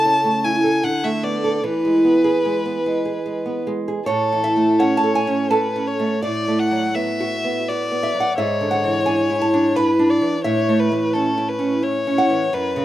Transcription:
0.00 0.80 C#3 medium
0.00 0.17 A4 medium
0.00 0.45 A5 medium
0.05 0.36 C#4 soft
0.24 0.56 A3 medium
0.44 0.76 E4 medium
0.44 0.86 G#5 medium
0.64 0.84 A4 soft
0.83 1.61 D3 medium
0.83 1.06 F#5 medium
1.04 1.36 A3 soft
1.04 1.25 E5 medium
1.23 1.56 B3 soft
1.23 1.65 D5 medium
1.44 1.64 A4 soft
1.64 4.02 E3 medium
1.64 3.66 B4 medium
1.85 2.17 G#3 soft
2.05 2.37 B3 soft
2.24 2.57 G#4 medium
2.45 2.77 G#3 soft
2.66 2.97 B3 soft
2.86 3.18 G#3 soft
3.05 3.37 G#4 soft
3.26 3.58 G#3 soft
3.46 3.78 B3 soft
3.67 3.99 G#3 soft
3.88 4.06 G#4 medium
4.06 6.20 A2 medium
4.06 4.81 A4 medium
4.06 4.42 C#5 medium
4.32 4.71 E3 soft
4.44 4.79 E5 medium
4.56 4.94 A3 soft
4.79 5.18 C#4 medium
4.79 5.53 C#5 medium
4.79 4.97 F#5 medium
4.97 5.15 A5 medium
5.04 5.42 A4 medium
5.15 5.50 G#5 medium
5.27 5.66 C#4 medium
5.51 5.90 A4 medium
5.51 5.89 B4 medium
5.51 6.20 A5 medium
5.76 6.14 C#4 medium
5.87 6.23 C#5 medium
6.00 6.23 A3 soft
6.23 8.34 A2 medium
6.23 7.99 D5 medium
6.23 6.61 D5 medium
6.48 6.86 A3 medium
6.59 6.97 F#5 medium
6.71 7.10 F#3 soft
6.95 7.34 B3 medium
6.95 7.70 E5 medium
7.20 7.58 F#4 medium
7.44 7.82 B3 medium
7.68 8.06 F#4 medium
7.68 8.38 D5 medium
7.92 8.29 B3 soft
8.03 8.20 E5 medium
8.14 8.38 F#3 soft
8.20 8.38 F#5 medium
8.38 10.21 G#2 medium
8.38 9.78 C#5 medium
8.38 8.71 E5 medium
8.61 8.98 D3 soft
8.71 9.05 F#5 medium
8.84 9.21 E3 soft
9.06 9.43 D4 medium
9.06 9.39 G#5 medium
9.30 9.66 E4 medium
9.41 9.74 A5 medium
9.54 9.89 D4 medium
9.76 10.12 E4 medium
9.76 10.11 B4 medium
9.76 10.42 B5 medium
9.99 10.35 D4 medium
10.10 10.43 D5 medium
10.21 10.44 E3 soft
10.44 12.49 A2 medium
10.44 10.81 C#5 medium
10.44 12.14 E5 medium
10.69 10.91 A3 medium
10.79 11.15 B4 medium
10.92 11.28 E3 medium
11.14 11.51 C#4 medium
11.14 11.50 A4 medium
11.38 11.74 E4 medium
11.49 11.85 B4 medium
11.59 11.96 C#4 medium
11.83 12.20 E4 medium
11.83 12.55 C#5 medium
12.07 12.44 C#4 medium
12.18 12.84 F#5 medium
12.30 12.53 E3 medium
12.53 12.84 F#2 medium
12.53 12.84 B4 medium
12.76 12.84 C#3 medium

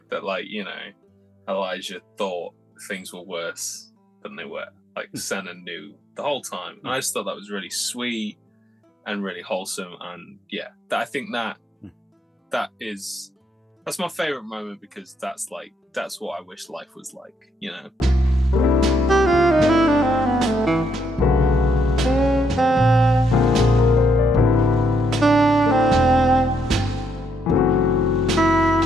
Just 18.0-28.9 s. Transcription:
18.00 19.31 C2 medium
18.00 18.19 F4 soft
18.00 brush sweep soft
18.00 snare soft
18.53 21.18 G3 medium
18.53 19.61 A3 soft
18.59 19.62 C4 soft
18.59 19.64 D4 soft
18.64 21.23 E4 medium
18.82 snare soft
18.82 hi-hat pedal soft
19.10 19.28 G4 medium
19.26 19.53 F4 medium
19.33 19.58 C#2 soft
19.51 19.71 D#4 medium
19.59 21.14 G1 medium
19.59 21.20 A3 soft
19.59 brush sweep soft
19.59 snare soft
19.63 21.21 C4 soft
19.63 21.21 D4 soft
19.69 19.89 E4 medium
19.88 20.04 D4 medium
20.03 20.27 C4 medium
20.26 20.48 B3 medium
20.41 snare soft
20.41 hi-hat pedal soft
20.47 20.66 A3 medium
20.66 20.83 E3 medium
20.94 snare soft
21.18 22.47 B1 medium
21.18 22.77 D3 soft
21.18 22.78 A3 soft
21.18 22.78 F#4 medium
21.18 22.78 B4 soft
21.18 brush sweep soft
21.22 22.79 C#3 soft
21.98 snare soft
21.98 hi-hat pedal soft
22.04 22.51 C#4 medium
22.50 22.75 F2 medium
22.50 snare soft
22.58 23.29 C4 medium
22.76 23.52 A#1 medium
22.76 brush sweep soft
23.31 24.34 D3 medium
23.31 24.36 G#3 soft
23.31 24.36 A#3 soft
23.31 24.36 C4 soft
23.31 24.36 F4 medium
23.55 24.31 A#1 medium
23.55 23.94 G#4 soft
23.55 snare soft
23.55 hi-hat pedal soft
23.78 24.11 A#4 soft
23.96 24.20 C5 soft
24.18 24.44 D5 soft
24.34 25.88 A1 medium
24.34 27.51 D3 soft
24.34 27.52 G3 soft
24.34 25.66 C4 soft
24.34 27.51 B4 soft
24.34 brush sweep soft
24.38 25.69 E4 medium
25.12 snare soft
25.12 hi-hat pedal soft
25.22 25.73 D4 medium
25.66 27.50 A3 soft
25.66 27.51 C4 soft
25.66 27.51 D4 soft
25.66 27.52 E4 soft
25.72 26.48 C4 medium
25.91 26.67 E1 medium
25.91 brush sweep soft
25.91 snare soft
26.70 27.46 G1 medium
26.70 snare soft
26.70 hi-hat pedal soft
27.46 28.86 F#1 medium
27.46 28.86 E3 soft
27.46 28.86 F#3 soft
27.51 28.86 A3 soft
27.51 28.86 C4 soft
27.51 brush sweep soft
27.57 28.86 F#4 medium
28.28 snare soft
28.28 hi-hat pedal soft
28.37 28.83 E4 medium
28.82 snare soft

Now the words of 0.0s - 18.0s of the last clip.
That like you know, Elijah thought things were worse than they were. Like Senna knew the whole time. And I just thought that was really sweet and really wholesome. And yeah, that, I think that Hmm. that is that's my favorite moment because that's like that's what I wish life was like. You know.